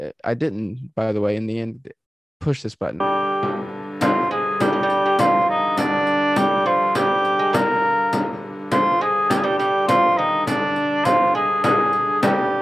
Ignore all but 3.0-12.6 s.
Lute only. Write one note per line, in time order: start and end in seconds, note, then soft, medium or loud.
3.00 3.69 G3 medium
4.02 4.30 F3 medium
4.31 4.58 G#3 medium
4.61 4.72 G3 medium
4.73 4.82 G3 medium
4.83 5.04 G3 medium
5.06 5.19 G3 medium
5.20 5.80 F3 medium
5.78 6.39 D3 medium
6.36 6.65 G3 medium
6.66 6.96 F3 medium
6.96 7.39 G3 medium
7.39 7.54 G#3 medium
7.53 8.38 A#3 medium
8.72 9.01 F3 medium
9.01 9.30 G#3 medium
9.31 9.42 G3 medium
9.44 9.58 G3 medium
9.59 9.88 G3 medium
9.89 10.19 F3 medium
10.19 10.46 D#3 medium
10.48 11.08 D3 medium
11.05 11.34 F3 medium
11.35 11.63 G#3 medium
11.65 12.19 G#3 medium
12.23 12.61 G3 medium